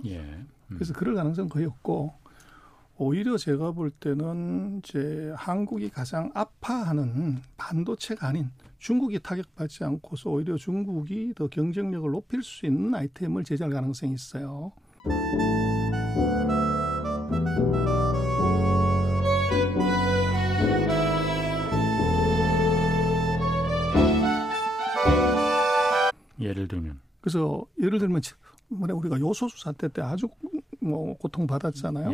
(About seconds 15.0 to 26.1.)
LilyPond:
<<
  \new Staff \with { instrumentName = "Bandoneon" } { \time 4/4 \key d \major \tempo 4 = 108 << { a''8 a''4 fis''4 e''4 d''8 | e''16 fis''8 e''16 d''8 cis''2 cis'''8 | b''8 b''4 fis''4 e''4. | a''2. cis''8 d''8 |
e''8 fis''8 a''8 fis''32 g''32 fis''8. a''4 g''8 | } \\ { r1 | r1 | r1 | r1 |
a'4.~ a'16 <b' d''>8. <d'' fis''>4 <b' e''>8 | } >> }
  \new Staff \with { instrumentName = "Violin section" } { \time 4/4 \key d \major r1 | r2. r8 cis''8 | b'8 b'4 fis'4 e'4. | a'2. cis''8 d''8 |
e''8 fis''8 a''8 fis''32 g''32 fis''8. a''4 g''8 | }
  \new Staff \with { instrumentName = "String section" } { \time 4/4 \key d \major r1 | r1 | r1 | r1 |
<d' e' fis'>8 r4. <b d' fis'>8 r4. | }
  \new Staff \with { instrumentName = "Grand piano" } { \clef bass \time 4/4 \key d \major <d, d fis a e'>8 <a,, a, d fis a e'>4. <d, d fis b fis'>2 | <e, e g b g'>8 <b,, b, e g b g'>4. <fis, cis fis a fis'>2 | <fis, d fis b fis'>8 <fis, d fis b fis'>4. <gis,, gis, d gis b e'>2 | <a,, a, cis e a e'>8 <e,, e, cis e a e'>2.~ <e,, e, cis e a e'>8 |
<d, d fis a e'>8 r4. <d, d fis b fis'>8 r4. | }
  \new Staff \with { instrumentName = "Double bass" } { \clef bass \time 4/4 \key d \major d,8 a,,4. d,2 | e,8 b,,4. fis,,2 | fis,,8 fis,,4. gis,,2 | a,,8 e,,2.~ e,,8 |
d,8 r4. d,8 r4. | }
>>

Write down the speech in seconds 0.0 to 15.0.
예. 음. 그래서 그럴 가능성은 거의 없고 오히려 제가 볼 때는 이제 한국이 가장 아파하는 반도체가 아닌 중국이 타격받지 않고서 오히려 중국이 더 경쟁력을 높일 수 있는 아이템을 제작할 가능성이 있어요.